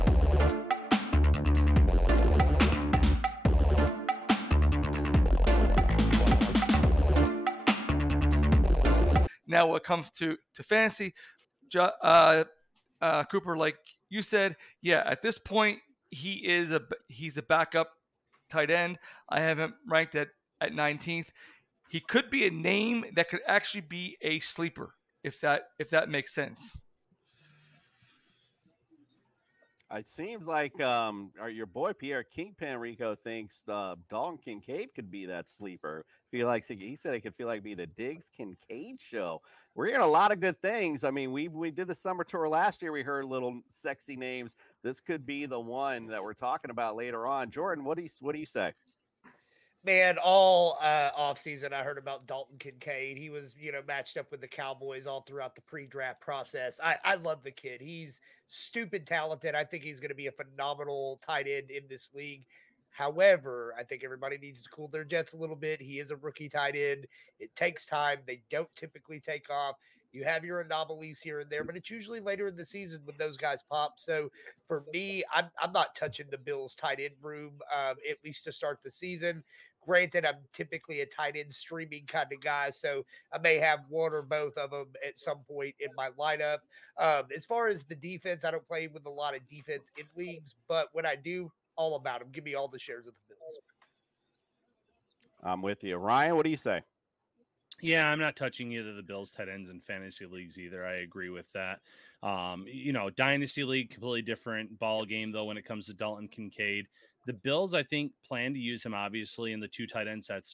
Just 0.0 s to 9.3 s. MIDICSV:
0, 0, Header, 1, 5, 480
1, 0, Start_track
1, 0, Key_signature, -1, "minor"
1, 0, Tempo, 422535
1, 81, Time_signature, 4, 2, 24, 8
1, 10535, End_track
2, 0, Start_track
2, 0, Title_t, "Synth stab"
2, 0, Program_c, 0, 62
2, 0, Note_on_c, 0, 57, 88
2, 0, Note_on_c, 0, 62, 80
2, 0, Note_on_c, 0, 65, 99
2, 420, Note_off_c, 0, 57, 0
2, 420, Note_off_c, 0, 62, 0
2, 420, Note_off_c, 0, 65, 0
2, 451, Note_on_c, 0, 57, 85
2, 451, Note_on_c, 0, 62, 80
2, 451, Note_on_c, 0, 65, 97
2, 2340, Note_off_c, 0, 57, 0
2, 2340, Note_off_c, 0, 62, 0
2, 2340, Note_off_c, 0, 65, 0
2, 2371, Note_on_c, 0, 57, 88
2, 2371, Note_on_c, 0, 62, 81
2, 2372, Note_on_c, 0, 65, 96
2, 4260, Note_off_c, 0, 57, 0
2, 4260, Note_off_c, 0, 62, 0
2, 4260, Note_off_c, 0, 65, 0
2, 4291, Note_on_c, 0, 57, 86
2, 4291, Note_on_c, 0, 62, 80
2, 4291, Note_on_c, 0, 65, 94
2, 6180, Note_off_c, 0, 57, 0
2, 6180, Note_off_c, 0, 62, 0
2, 6180, Note_off_c, 0, 65, 0
2, 6211, Note_on_c, 0, 57, 87
2, 6211, Note_on_c, 0, 65, 96
2, 6212, Note_on_c, 0, 62, 81
2, 8100, Note_off_c, 0, 57, 0
2, 8100, Note_off_c, 0, 62, 0
2, 8100, Note_off_c, 0, 65, 0
2, 8132, Note_on_c, 0, 57, 86
2, 8132, Note_on_c, 0, 62, 79
2, 8132, Note_on_c, 0, 65, 94
2, 10020, Note_off_c, 0, 57, 0
2, 10020, Note_off_c, 0, 62, 0
2, 10020, Note_off_c, 0, 65, 0
2, 10052, Note_on_c, 0, 57, 88
2, 10052, Note_on_c, 0, 62, 80
2, 10052, Note_on_c, 0, 65, 94
2, 10535, Note_off_c, 0, 57, 0
2, 10535, Note_off_c, 0, 62, 0
2, 10535, Note_off_c, 0, 65, 0
2, 10535, End_track
3, 0, Start_track
3, 0, Title_t, "Wobble bass"
3, 0, Program_c, 1, 39
3, 1281, Note_on_c, 1, 38, 97
3, 1503, Note_off_c, 1, 38, 0
3, 1521, Note_on_c, 1, 38, 100
3, 1631, Note_off_c, 1, 38, 0
3, 1651, Note_on_c, 1, 38, 98
3, 2110, Note_off_c, 1, 38, 0
3, 3092, Note_on_c, 1, 38, 97
3, 3311, Note_off_c, 1, 38, 0
3, 3331, Note_on_c, 1, 38, 101
3, 3550, Note_off_c, 1, 38, 0
3, 5121, Note_on_c, 1, 38, 98
3, 5343, Note_off_c, 1, 38, 0
3, 5361, Note_on_c, 1, 38, 100
3, 5471, Note_off_c, 1, 38, 0
3, 5491, Note_on_c, 1, 38, 100
3, 5950, Note_off_c, 1, 38, 0
3, 6691, Note_on_c, 1, 33, 97
3, 7023, Note_off_c, 1, 33, 0
3, 7652, Note_on_c, 1, 38, 101
3, 7744, Note_off_c, 1, 38, 0
3, 8961, Note_on_c, 1, 38, 98
3, 9183, Note_off_c, 1, 38, 0
3, 9201, Note_on_c, 1, 38, 102
3, 9311, Note_off_c, 1, 38, 0
3, 9331, Note_on_c, 1, 38, 99
3, 9791, Note_off_c, 1, 38, 0
3, 10535, End_track
4, 0, Start_track
4, 0, Title_t, "Wobble bass"
4, 0, Program_c, 2, 39
4, 80, Note_on_c, 2, 38, 98
4, 543, Note_off_c, 2, 38, 0
4, 2131, Note_on_c, 2, 29, 100
4, 2350, Note_off_c, 2, 29, 0
4, 2371, Note_on_c, 2, 33, 102
4, 2590, Note_off_c, 2, 33, 0
4, 2611, Note_on_c, 2, 38, 99
4, 3070, Note_off_c, 2, 38, 0
4, 3920, Note_on_c, 2, 38, 98
4, 4383, Note_off_c, 2, 38, 0
4, 5971, Note_on_c, 2, 29, 95
4, 6190, Note_off_c, 2, 29, 0
4, 6210, Note_on_c, 2, 33, 104
4, 6430, Note_off_c, 2, 33, 0
4, 6451, Note_on_c, 2, 29, 99
4, 6670, Note_off_c, 2, 29, 0
4, 7040, Note_on_c, 2, 33, 100
4, 7390, Note_off_c, 2, 33, 0
4, 7762, Note_on_c, 2, 38, 98
4, 8224, Note_off_c, 2, 38, 0
4, 9811, Note_on_c, 2, 29, 98
4, 10030, Note_off_c, 2, 29, 0
4, 10051, Note_on_c, 2, 33, 99
4, 10270, Note_off_c, 2, 33, 0
4, 10291, Note_on_c, 2, 38, 100
4, 10535, Note_off_c, 2, 38, 0
4, 10535, End_track
5, 0, Start_track
5, 0, Title_t, "Drums"
5, 80, Note_on_c, 9, 36, 121
5, 81, Note_on_c, 9, 42, 78
5, 194, Note_off_c, 9, 36, 0
5, 195, Note_off_c, 9, 42, 0
5, 452, Note_on_c, 9, 42, 51
5, 562, Note_off_c, 9, 42, 0
5, 562, Note_on_c, 9, 42, 78
5, 676, Note_off_c, 9, 42, 0
5, 801, Note_on_c, 9, 77, 86
5, 915, Note_off_c, 9, 77, 0
5, 1042, Note_on_c, 9, 38, 123
5, 1042, Note_on_c, 9, 39, 89
5, 1042, Note_on_c, 9, 42, 81
5, 1042, Note_on_c, 9, 77, 85
5, 1155, Note_off_c, 9, 38, 0
5, 1155, Note_off_c, 9, 39, 0
5, 1155, Note_off_c, 9, 42, 0
5, 1155, Note_off_c, 9, 77, 0
5, 1282, Note_on_c, 9, 42, 49
5, 1396, Note_off_c, 9, 42, 0
5, 1412, Note_on_c, 9, 42, 51
5, 1522, Note_off_c, 9, 42, 0
5, 1522, Note_on_c, 9, 42, 79
5, 1635, Note_off_c, 9, 42, 0
5, 1761, Note_on_c, 9, 46, 93
5, 1875, Note_off_c, 9, 46, 0
5, 2001, Note_on_c, 9, 36, 117
5, 2002, Note_on_c, 9, 42, 82
5, 2115, Note_off_c, 9, 36, 0
5, 2115, Note_off_c, 9, 42, 0
5, 2372, Note_on_c, 9, 42, 52
5, 2481, Note_off_c, 9, 42, 0
5, 2481, Note_on_c, 9, 42, 81
5, 2595, Note_off_c, 9, 42, 0
5, 2721, Note_on_c, 9, 36, 60
5, 2722, Note_on_c, 9, 77, 87
5, 2834, Note_off_c, 9, 36, 0
5, 2835, Note_off_c, 9, 77, 0
5, 2962, Note_on_c, 9, 38, 117
5, 2962, Note_on_c, 9, 39, 88
5, 2962, Note_on_c, 9, 42, 83
5, 3075, Note_off_c, 9, 38, 0
5, 3075, Note_off_c, 9, 39, 0
5, 3075, Note_off_c, 9, 42, 0
5, 3202, Note_on_c, 9, 42, 50
5, 3315, Note_off_c, 9, 42, 0
5, 3331, Note_on_c, 9, 36, 107
5, 3332, Note_on_c, 9, 42, 55
5, 3332, Note_on_c, 9, 77, 86
5, 3442, Note_off_c, 9, 42, 0
5, 3442, Note_on_c, 9, 38, 60
5, 3442, Note_on_c, 9, 42, 80
5, 3445, Note_off_c, 9, 36, 0
5, 3445, Note_off_c, 9, 77, 0
5, 3556, Note_off_c, 9, 38, 0
5, 3556, Note_off_c, 9, 42, 0
5, 3681, Note_on_c, 9, 46, 100
5, 3681, Note_on_c, 9, 77, 86
5, 3795, Note_off_c, 9, 46, 0
5, 3795, Note_off_c, 9, 77, 0
5, 3921, Note_on_c, 9, 36, 114
5, 3922, Note_on_c, 9, 42, 83
5, 4034, Note_off_c, 9, 36, 0
5, 4035, Note_off_c, 9, 42, 0
5, 4292, Note_on_c, 9, 42, 56
5, 4402, Note_off_c, 9, 42, 0
5, 4402, Note_on_c, 9, 42, 86
5, 4515, Note_off_c, 9, 42, 0
5, 4641, Note_on_c, 9, 77, 84
5, 4755, Note_off_c, 9, 77, 0
5, 4882, Note_on_c, 9, 38, 116
5, 4882, Note_on_c, 9, 39, 90
5, 4882, Note_on_c, 9, 42, 85
5, 4882, Note_on_c, 9, 77, 85
5, 4995, Note_off_c, 9, 38, 0
5, 4995, Note_off_c, 9, 39, 0
5, 4995, Note_off_c, 9, 42, 0
5, 4995, Note_off_c, 9, 77, 0
5, 5121, Note_on_c, 9, 42, 54
5, 5234, Note_off_c, 9, 42, 0
5, 5252, Note_on_c, 9, 42, 56
5, 5362, Note_off_c, 9, 42, 0
5, 5362, Note_on_c, 9, 42, 81
5, 5475, Note_off_c, 9, 42, 0
5, 5602, Note_on_c, 9, 46, 103
5, 5715, Note_off_c, 9, 46, 0
5, 5841, Note_on_c, 9, 36, 117
5, 5842, Note_on_c, 9, 42, 86
5, 5955, Note_off_c, 9, 36, 0
5, 5955, Note_off_c, 9, 42, 0
5, 6211, Note_on_c, 9, 42, 58
5, 6321, Note_off_c, 9, 42, 0
5, 6321, Note_on_c, 9, 42, 85
5, 6434, Note_off_c, 9, 42, 0
5, 6561, Note_on_c, 9, 36, 62
5, 6562, Note_on_c, 9, 77, 79
5, 6675, Note_off_c, 9, 36, 0
5, 6675, Note_off_c, 9, 77, 0
5, 6800, Note_on_c, 9, 38, 70
5, 6800, Note_on_c, 9, 42, 84
5, 6914, Note_off_c, 9, 38, 0
5, 6914, Note_off_c, 9, 42, 0
5, 6961, Note_on_c, 9, 38, 77
5, 7041, Note_on_c, 9, 42, 55
5, 7075, Note_off_c, 9, 38, 0
5, 7121, Note_on_c, 9, 38, 80
5, 7155, Note_off_c, 9, 42, 0
5, 7171, Note_on_c, 9, 42, 58
5, 7171, Note_on_c, 9, 77, 77
5, 7172, Note_on_c, 9, 36, 107
5, 7234, Note_off_c, 9, 38, 0
5, 7281, Note_off_c, 9, 42, 0
5, 7281, Note_on_c, 9, 38, 91
5, 7281, Note_on_c, 9, 42, 83
5, 7285, Note_off_c, 9, 77, 0
5, 7286, Note_off_c, 9, 36, 0
5, 7394, Note_off_c, 9, 38, 0
5, 7394, Note_off_c, 9, 42, 0
5, 7440, Note_on_c, 9, 38, 96
5, 7521, Note_on_c, 9, 46, 101
5, 7521, Note_on_c, 9, 77, 80
5, 7554, Note_off_c, 9, 38, 0
5, 7601, Note_on_c, 9, 38, 103
5, 7634, Note_off_c, 9, 46, 0
5, 7634, Note_off_c, 9, 77, 0
5, 7651, Note_on_c, 9, 77, 64
5, 7714, Note_off_c, 9, 38, 0
5, 7760, Note_on_c, 9, 42, 85
5, 7762, Note_on_c, 9, 36, 122
5, 7765, Note_off_c, 9, 77, 0
5, 7874, Note_off_c, 9, 42, 0
5, 7875, Note_off_c, 9, 36, 0
5, 8131, Note_on_c, 9, 42, 55
5, 8240, Note_off_c, 9, 42, 0
5, 8240, Note_on_c, 9, 42, 86
5, 8354, Note_off_c, 9, 42, 0
5, 8481, Note_on_c, 9, 77, 78
5, 8594, Note_off_c, 9, 77, 0
5, 8721, Note_on_c, 9, 38, 123
5, 8721, Note_on_c, 9, 39, 96
5, 8721, Note_on_c, 9, 42, 85
5, 8721, Note_on_c, 9, 77, 78
5, 8835, Note_off_c, 9, 38, 0
5, 8835, Note_off_c, 9, 39, 0
5, 8835, Note_off_c, 9, 42, 0
5, 8835, Note_off_c, 9, 77, 0
5, 8961, Note_on_c, 9, 42, 55
5, 9074, Note_off_c, 9, 42, 0
5, 9091, Note_on_c, 9, 42, 55
5, 9201, Note_off_c, 9, 42, 0
5, 9201, Note_on_c, 9, 42, 83
5, 9314, Note_off_c, 9, 42, 0
5, 9441, Note_on_c, 9, 46, 96
5, 9554, Note_off_c, 9, 46, 0
5, 9681, Note_on_c, 9, 36, 124
5, 9681, Note_on_c, 9, 42, 82
5, 9795, Note_off_c, 9, 36, 0
5, 9795, Note_off_c, 9, 42, 0
5, 10052, Note_on_c, 9, 42, 53
5, 10161, Note_off_c, 9, 42, 0
5, 10161, Note_on_c, 9, 42, 84
5, 10274, Note_off_c, 9, 42, 0
5, 10401, Note_on_c, 9, 36, 65
5, 10401, Note_on_c, 9, 77, 79
5, 10514, Note_off_c, 9, 77, 0
5, 10515, Note_off_c, 9, 36, 0
5, 10535, End_track
0, 0, End_of_file